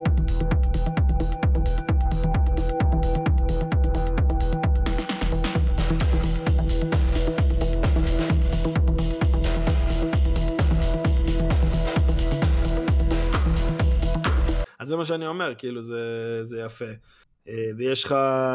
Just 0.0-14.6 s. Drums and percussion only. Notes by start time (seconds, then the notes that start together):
0.05 kick, closed hi-hat
0.18 closed hi-hat
0.28 open hi-hat
0.40 closed hi-hat
0.51 kick, closed hi-hat
0.63 closed hi-hat
0.74 open hi-hat
0.86 closed hi-hat
0.97 kick, closed hi-hat
1.09 closed hi-hat
1.20 open hi-hat
1.32 closed hi-hat
1.43 kick, closed hi-hat
1.55 closed hi-hat
1.66 open hi-hat
1.78 closed hi-hat
1.89 kick, closed hi-hat
2.01 closed hi-hat
2.12 open hi-hat
2.24 closed hi-hat
2.34 kick, closed hi-hat
2.46 closed hi-hat
2.57 open hi-hat
2.69 closed hi-hat
2.80 kick, closed hi-hat
2.92 closed hi-hat
3.03 open hi-hat
3.15 closed hi-hat
3.26 kick, closed hi-hat
3.38 closed hi-hat
3.49 open hi-hat
3.61 closed hi-hat
3.72 kick, closed hi-hat
3.84 closed hi-hat
3.95 open hi-hat
4.07 closed hi-hat
4.18 kick, closed hi-hat
4.30 closed hi-hat
4.41 open hi-hat
4.53 closed hi-hat
4.63 kick, closed hi-hat
4.75 closed hi-hat
4.86 snare, open hi-hat
4.98 snare, closed hi-hat
5.09 snare, closed hi-hat
5.21 snare, closed hi-hat
5.32 open hi-hat
5.44 snare, closed hi-hat
5.55 kick, closed hi-hat
5.67 closed hi-hat
5.78 snare, closed hi-hat, open hi-hat
5.90 closed hi-hat
6.00 kick, snare, closed hi-hat
6.13 closed hi-hat
6.23 closed hi-hat, open hi-hat
6.36 closed hi-hat
6.47 kick, closed hi-hat
6.59 closed hi-hat
6.69 closed hi-hat, open hi-hat
6.82 closed hi-hat
6.92 kick, snare, closed hi-hat
7.04 closed hi-hat
7.15 closed hi-hat, open hi-hat
7.27 closed hi-hat
7.38 kick, closed hi-hat
7.50 closed hi-hat
7.61 closed hi-hat, open hi-hat
7.73 closed hi-hat
7.83 kick, snare, closed hi-hat
7.96 closed hi-hat
8.07 closed hi-hat, open hi-hat
8.19 snare, closed hi-hat
8.30 kick, closed hi-hat
8.42 closed hi-hat
8.53 closed hi-hat, open hi-hat
8.64 closed hi-hat
8.76 kick, closed hi-hat
8.88 closed hi-hat
8.99 closed hi-hat, open hi-hat
9.11 closed hi-hat
9.21 kick, closed hi-hat
9.34 closed hi-hat
9.44 snare, closed hi-hat, open hi-hat
9.56 closed hi-hat
9.67 kick, snare, closed hi-hat
9.79 closed hi-hat
9.90 closed hi-hat, open hi-hat
10.02 closed hi-hat
10.13 kick, closed hi-hat
10.25 closed hi-hat
10.36 closed hi-hat, open hi-hat
10.48 closed hi-hat
10.59 kick, snare, closed hi-hat
10.71 closed hi-hat
10.82 closed hi-hat, open hi-hat
10.94 closed hi-hat
11.05 kick, closed hi-hat
11.17 closed hi-hat
11.27 closed hi-hat, open hi-hat
11.40 closed hi-hat
11.50 kick, snare, closed hi-hat
11.63 closed hi-hat
11.73 closed hi-hat, open hi-hat
11.85 snare, closed hi-hat
11.96 kick, closed hi-hat
12.08 closed hi-hat
12.19 closed hi-hat, open hi-hat
12.31 closed hi-hat
12.42 kick, snare, closed hi-hat
12.54 closed hi-hat
12.65 closed hi-hat, open hi-hat
12.77 closed hi-hat
12.88 kick, closed hi-hat
13.00 closed hi-hat
13.11 snare, closed hi-hat, open hi-hat
13.23 closed hi-hat
13.34 kick, snare, clap, closed hi-hat
13.46 closed hi-hat
13.57 closed hi-hat, open hi-hat
13.69 closed hi-hat
13.79 kick, closed hi-hat
13.92 closed hi-hat
14.02 closed hi-hat, open hi-hat
14.14 closed hi-hat
14.25 kick, snare, clap, closed hi-hat
14.37 closed hi-hat
14.48 closed hi-hat, open hi-hat
14.60 closed hi-hat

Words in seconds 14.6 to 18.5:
אז זה מה שאני אומר, כאילו זה, זה יפה. אה, ויש לך,